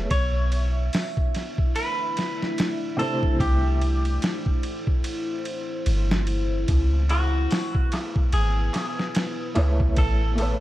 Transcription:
Already playing: ambient pad E5
0.11 808-style bass B1, ambient pad A3 D4 E4, clean electric guitar C#5, kick, ride
0.52 ride
0.93 snare, open hi-hat
1.17 kick
1.35 snare, ride
1.58 kick
1.76 clean electric guitar B4, ride
2.17 snare, ride
2.42 snare
2.58 snare, ride
2.97 felt piano C3 A3 E4 C5, clean electric guitar A4, ride
3.23 kick
3.40 808-style bass C2, clean electric guitar G4, ambient pad C5, kick, ride
3.81 ride
4.05 ride
4.22 snare, ride
4.46 kick
4.63 ride
4.87 kick
5.04 ride
5.45 ride
5.86 808-style bass G1, ride
6.11 snare
6.27 ride
6.67 808-style bass C#2, ambient pad B3 B4, kick, ride, darbuka tek
6.93 darbuka tek
7.09 clean electric guitar F#4, ride, darbuka tek
7.34 darbuka tek
7.51 snare, open hi-hat, darbuka tek
7.75 kick, darbuka tek
7.92 snare, ride, darbuka tek
8.16 kick, darbuka tek
8.32 808-style bass G#1, clean electric guitar G#4, ride, darbuka tek
8.57 darbuka tek
8.73 snare, ride, darbuka tek
8.98 snare, darbuka tek
9.15 snare, ride, darbuka tek
9.40 darbuka tek
9.55 808-style bass C#2, felt piano A3 E4 B4 C#5, ride, darbuka tek
9.80 kick, darbuka tek
9.97 808-style bass A1, clean electric guitar A4, kick, ride, darbuka tek
10.21 darbuka tek
10.35 felt piano A3 A4, ride, darbuka tek
10.40 felt piano B4 C#5

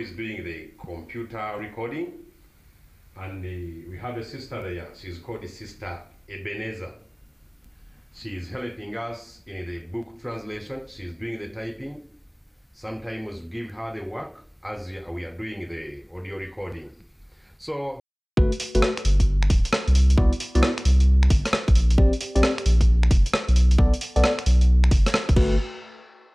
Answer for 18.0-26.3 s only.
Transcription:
18.37 sub bass G1, tine electric piano A3 F#4 B4, kick
18.52 closed hi-hat
18.60 open hi-hat
18.75 sub bass G1, tine electric piano A3 F#4 B4, closed hi-hat
18.82 cross-stick
18.97 finger snap, closed hi-hat
19.05 sub bass G1, open hi-hat
19.20 kick, closed hi-hat
19.43 finger snap
19.50 sub bass D1, kick, open hi-hat
19.65 closed hi-hat
19.73 cross-stick
19.88 sub bass C2, closed hi-hat
19.95 open hi-hat
20.10 closed hi-hat
20.18 sub bass C2, tine electric piano B3 E4 F#4 D5, kick
20.33 closed hi-hat
20.40 open hi-hat
20.55 sub bass C2, tine electric piano B3 E4 F#4 D5, closed hi-hat
20.63 cross-stick
20.78 finger snap, closed hi-hat
20.85 sub bass C2, open hi-hat
21.00 closed hi-hat
21.23 finger snap
21.30 sub bass G1, kick, open hi-hat
21.45 cross-stick, closed hi-hat
21.53 cross-stick
21.68 sub bass A#1, kick, closed hi-hat
21.75 open hi-hat
21.90 closed hi-hat
21.98 sub bass A#1, tine electric piano C4 G4 D5, kick
22.13 closed hi-hat
22.21 open hi-hat
22.35 sub bass A#1, tine electric piano C4 G4 D5, closed hi-hat
22.43 cross-stick
22.58 finger snap, closed hi-hat
22.66 sub bass A#1, open hi-hat
22.81 kick, closed hi-hat
23.03 finger snap
23.11 sub bass F1, kick, open hi-hat
23.26 closed hi-hat
23.33 cross-stick
23.48 sub bass B1, closed hi-hat
23.56 open hi-hat
23.71 closed hi-hat
23.78 sub bass B1, tine electric piano B3 A4 D5, kick
23.94 closed hi-hat
24.01 open hi-hat
24.16 sub bass B1, tine electric piano B3 A4 D5, closed hi-hat
24.24 cross-stick
24.39 finger snap, closed hi-hat
24.46 sub bass B1, open hi-hat
24.61 closed hi-hat
24.84 finger snap
24.91 sub bass F#1, kick, open hi-hat
25.06 cross-stick, closed hi-hat
25.14 cross-stick
25.29 sub bass F#1, kick, closed hi-hat
25.36 sub bass G1, tine electric piano A3 F#4 B4, kick, crash

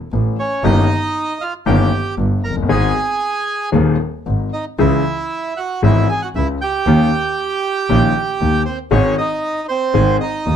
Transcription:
0.13 double bass A1, grand piano A1 A2
0.39 bandoneon C#4 C#5
0.64 double bass G1, grand piano G1 G2 D#3 A#3 C#4 G4, bandoneon D#4 D#5
1.41 bandoneon F4 F5
1.66 grand piano G1 G2 D#3 A#3 C#4 G4, double bass G1, bandoneon G4 G5
2.17 grand piano G1 G2, double bass G1
2.44 double bass F#1, bandoneon A#4 A#5
2.50 grand piano F1
2.57 grand piano F#1
2.63 grand piano G1
2.68 grand piano G#1 G#2 D#3 G#3 C4 G#4, double bass G#1, bandoneon G#4 G#5
3.72 grand piano D#1 D#2 D#3 G#3 C4 G#4, double bass D#2
4.26 grand piano G#1 G#2, double bass G#1
4.53 bandoneon D#4 D#5
4.79 grand piano C#2 C#3 E3 G#3 C#4 G#4, double bass C#2, bandoneon E4 E5
5.57 bandoneon F#4 F#5
5.82 grand piano G#1 G#2 E3 G#3 C#4 G#4, double bass G#1, bandoneon E4 E5
6.09 bandoneon G#4 G#5
6.22 bandoneon F#4 F#5
6.35 double bass C#2, grand piano C#2 C#3, bandoneon E4 E5
6.61 bandoneon G4 G5
6.86 double bass D#2, grand piano D#2 D#3 A#3 C#4 G4
7.89 grand piano A#1 A#2 D#3 A#3 C#4 G4, double bass A#1
8.41 grand piano D#2 D#3, double bass D#2
8.65 bandoneon C4 C5
8.91 grand piano G#1 G#2 D#3 G#3 C#4 G#4, double bass G#1, bandoneon C#4 C#5
9.18 bandoneon D#4 D#5
9.68 bandoneon C4 C5
9.94 grand piano G#1 G#2 D#3 G#3 C4 G#4, double bass G#1
10.20 bandoneon D#4 D#5
10.46 grand piano D#1 D#2, double bass D#2

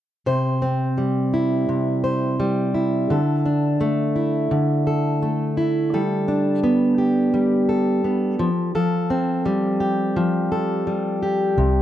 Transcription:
0.26 steel-string acoustic guitar C3 C5
0.62 steel-string acoustic guitar C4
0.98 steel-string acoustic guitar G3
1.34 steel-string acoustic guitar E4
1.69 steel-string acoustic guitar C3
2.04 steel-string acoustic guitar C5
2.40 steel-string acoustic guitar G3
2.74 steel-string acoustic guitar E4
3.10 steel-string acoustic guitar D3 A4
3.46 steel-string acoustic guitar D4
3.81 steel-string acoustic guitar A3
4.16 steel-string acoustic guitar E4
4.51 steel-string acoustic guitar D3
4.87 steel-string acoustic guitar A4
5.22 steel-string acoustic guitar A3
5.57 steel-string acoustic guitar E4
5.94 steel-string acoustic guitar G3 A4
6.28 steel-string acoustic guitar D4
6.64 steel-string acoustic guitar B3
6.98 steel-string acoustic guitar G4
7.34 steel-string acoustic guitar G3
7.69 steel-string acoustic guitar A4
8.04 steel-string acoustic guitar B3
8.39 steel-string acoustic guitar F3
8.75 steel-string acoustic guitar F3 A4
9.10 steel-string acoustic guitar C4
9.46 steel-string acoustic guitar G3
9.80 steel-string acoustic guitar G4
10.16 steel-string acoustic guitar F3
10.52 steel-string acoustic guitar A4
10.87 steel-string acoustic guitar G3
11.23 steel-string acoustic guitar G4
11.57 fingered electric bass C2, steel-string acoustic guitar C3

